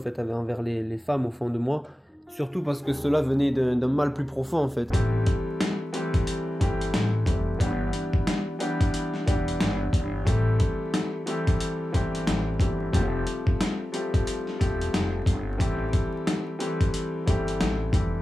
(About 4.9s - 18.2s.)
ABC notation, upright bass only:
X:1
M:4/4
L:1/8
Q:"Swing 16ths" 1/4=90
K:Am
V:1 name="Upright bass" clef=bass
A,,, z4 G,,, A,,, F,,, | G,,, z4 E,,, G,,, G,,, | A,,, z4 G,,, A,,, G,,, | F,,, z4 E,,, F,,, G,,, |
A,,, z4 G,,, A,,, F,,, |]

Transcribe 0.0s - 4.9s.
fait envers les, femmes au fond de moi. Surtout parce que cela venait d'un mal plus profond en fait.